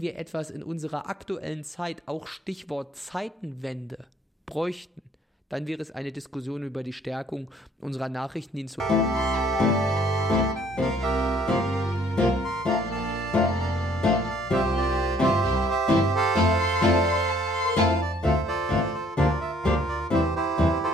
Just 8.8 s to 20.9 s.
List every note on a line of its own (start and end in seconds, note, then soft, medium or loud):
8.80 8.90 A#1 medium
8.80 10.51 G4 medium
8.80 10.51 A4 medium
8.80 10.51 E5 medium
8.89 9.57 C2 medium
8.89 8.99 C3 medium
8.89 8.99 E3 medium
8.89 8.99 A3 medium
8.89 8.99 C4 medium
8.89 9.57 C4 medium
8.89 8.99 E4 medium
8.89 9.57 E4 medium
8.89 9.57 A4 medium
9.13 9.37 A4 medium
9.13 9.38 C6 medium
9.37 9.59 C5 medium
9.37 9.63 G5 medium
9.59 10.27 G1 medium
9.59 9.69 C3 medium
9.59 9.69 E3 medium
9.59 9.69 A3 medium
9.59 10.27 C4 medium
9.59 9.69 C4 medium
9.59 10.27 E4 medium
9.59 9.69 E4 medium
9.59 10.27 A4 medium
9.59 9.85 D5 medium
9.59 9.83 A5 medium
9.84 10.08 C5 medium
9.84 9.98 A5 medium
9.96 10.43 C6 medium
10.06 10.40 A4 medium
10.29 10.50 C2 medium
10.29 10.39 C3 medium
10.29 10.39 E3 medium
10.29 10.39 A3 medium
10.29 10.39 C4 medium
10.29 10.51 C4 medium
10.29 10.40 E4 medium
10.29 10.51 E4 medium
10.29 10.51 A4 medium
10.54 10.77 A#1 medium
10.54 10.77 G5 medium
10.77 11.44 C2 medium
10.77 10.87 C3 medium
10.77 10.87 F3 medium
10.77 10.87 A#3 medium
10.77 10.87 C4 medium
10.77 11.45 C4 medium
10.77 11.45 F4 medium
10.77 10.87 F4 medium
10.77 11.45 A#4 medium
10.77 11.03 F5 medium
10.82 11.02 A#4 medium
11.02 11.92 G4 medium
11.02 11.72 A#4 medium
11.02 11.50 E5 medium
11.48 12.15 G1 medium
11.48 11.57 C3 medium
11.48 11.57 F3 medium
11.48 11.57 A#3 medium
11.48 12.15 C4 medium
11.48 11.57 C4 medium
11.48 12.15 F4 medium
11.48 11.57 F4 medium
11.48 12.15 A#4 medium
11.48 11.70 F5 medium
11.72 12.62 A#4 medium
11.72 11.82 F5 medium
12.17 12.38 C2 medium
12.17 12.27 C3 medium
12.17 12.27 F3 medium
12.17 12.27 A#3 medium
12.17 12.27 C4 medium
12.17 12.38 C4 medium
12.17 12.27 F4 loud
12.17 12.38 F4 medium
12.17 12.38 A#4 medium
12.42 12.65 G#1 medium
12.42 12.67 C6 medium
12.65 13.31 A#1 medium
12.65 12.74 F3 medium
12.65 12.74 A3 medium
12.65 13.31 A#3 medium
12.65 13.31 D4 medium
12.65 12.74 D4 medium
12.65 12.75 F4 medium
12.65 13.31 A4 medium
12.65 12.88 D5 medium
12.65 12.89 F5 medium
12.69 12.79 A#5 medium
12.90 13.59 D5 medium
12.90 13.59 F5 medium
12.90 13.33 A5 medium
13.33 14.01 F1 medium
13.33 13.43 F3 medium
13.33 13.43 A3 medium
13.33 14.01 A#3 medium
13.33 13.43 D4 medium
13.33 14.01 D4 medium
13.33 13.43 F4 medium
13.33 14.01 A4 medium
13.33 13.57 A#5 medium
13.59 14.48 D5 medium
13.59 14.28 F5 medium
13.59 13.69 A#5 medium
14.03 14.24 A#1 medium
14.03 14.13 F3 medium
14.03 14.13 A3 medium
14.03 14.24 A#3 medium
14.03 14.13 D4 loud
14.03 14.24 D4 medium
14.03 14.13 F4 medium
14.03 14.24 A4 medium
14.28 14.51 A#1 medium
14.28 14.52 F5 loud
14.50 15.17 C2 medium
14.50 14.59 C3 medium
14.50 14.59 F3 medium
14.50 14.60 G3 medium
14.50 14.60 C4 medium
14.50 15.17 C4 medium
14.50 15.17 F4 medium
14.50 15.17 G4 medium
14.50 14.60 G4 medium
14.50 14.75 G4 medium
14.50 15.20 C5 medium
14.50 14.63 E5 medium
14.76 15.41 F4 medium
14.76 15.21 G4 medium
14.76 15.19 D5 medium
15.19 15.40 G1 medium
15.19 15.29 C3 medium
15.19 15.29 E3 medium
15.19 15.29 G3 medium
15.19 15.29 C4 medium
15.19 15.40 C4 medium
15.19 15.29 E4 medium
15.19 15.40 F4 medium
15.19 15.40 G4 medium
15.19 15.67 G4 medium
15.19 15.67 C5 medium
15.24 15.69 E5 medium
15.43 15.63 C2 medium
15.43 15.62 C4 medium
15.43 15.63 E4 medium
15.43 15.63 G4 medium
15.68 16.33 G4 medium
15.68 16.14 C5 medium
15.68 16.12 E5 medium
15.88 16.09 G1 medium
15.88 15.98 C3 medium
15.88 15.98 E3 loud
15.88 15.98 G3 loud
15.88 15.98 C4 loud
15.88 16.09 C4 medium
15.88 15.98 E4 loud
15.88 16.09 E4 medium
15.88 16.09 G4 medium
16.15 17.74 A4 medium
16.15 17.74 C5 medium
16.15 17.75 F5 loud
16.35 16.53 F2 medium
16.35 16.51 F3 medium
16.35 16.51 A3 medium
16.35 16.50 C4 medium
16.35 16.51 E4 medium
16.35 16.51 F4 medium
16.35 16.51 A4 medium
16.58 16.70 A4 medium
16.58 16.84 C6 loud
16.71 16.83 C5 medium
16.81 17.00 F2 medium
16.81 16.97 F3 medium
16.81 16.97 A3 medium
16.81 16.97 C4 medium
16.81 16.97 E4 medium
16.81 16.97 F4 medium
16.81 16.98 A4 medium
16.81 17.15 D5 loud
16.81 17.07 A5 medium
17.05 17.30 C6 medium
17.17 17.30 C5 medium
17.29 17.62 A4 medium
17.29 17.52 A5 medium
17.52 17.79 C6 loud
17.64 17.76 A#4 medium
17.76 17.94 F2 medium
17.76 17.92 F3 loud
17.76 17.91 A3 loud
17.76 17.92 C4 loud
17.76 17.92 E4 medium
17.76 17.92 F4 medium
17.76 17.92 A4 medium
17.76 18.01 F5 loud
17.76 18.24 A5 medium
18.01 18.12 D5 medium
18.23 18.43 D2 medium
18.23 18.32 D3 medium
18.23 18.32 A3 medium
18.23 18.32 C4 medium
18.23 18.33 F4 medium
18.23 18.47 A4 medium
18.23 18.93 C5 medium
18.23 18.45 E5 medium
18.48 19.14 F4 medium
18.48 19.14 A4 medium
18.48 18.96 D5 medium
18.69 18.90 A1 medium
18.69 18.79 D3 medium
18.69 18.79 A3 medium
18.69 18.79 C4 medium
18.69 18.79 F4 medium
18.94 19.04 C5 medium
19.17 19.37 D2 medium
19.17 19.26 D3 medium
19.17 19.26 F3 medium
19.17 19.26 A#3 medium
19.17 19.26 D4 medium
19.17 20.07 F4 medium
19.17 19.26 G4 medium
19.17 20.07 A#4 medium
19.17 19.39 D5 medium
19.41 19.51 E5 medium
19.64 19.84 D2 medium
19.64 19.73 D3 medium
19.64 19.74 F3 medium
19.64 19.74 A#3 medium
19.64 19.74 D4 medium
19.64 19.74 G4 medium
19.64 19.74 F5 medium
19.88 20.11 D2 soft
19.88 19.99 D5 medium
20.10 20.31 E2 medium
20.10 20.19 C3 medium
20.10 20.20 E3 medium
20.10 20.20 G3 medium
20.10 20.20 C4 medium
20.10 20.20 E4 medium
20.10 20.34 G4 medium
20.10 20.34 C5 medium
20.10 20.23 E5 medium
20.35 20.94 E4 medium
20.35 20.94 G4 medium
20.35 20.79 C5 medium
20.58 20.77 E2 medium
20.58 20.67 C3 medium
20.58 20.67 E3 medium
20.58 20.67 G3 medium
20.58 20.67 C4 medium
20.58 20.67 E4 medium
20.83 20.94 F4 medium
20.83 20.94 A4 medium
20.83 20.94 C5 medium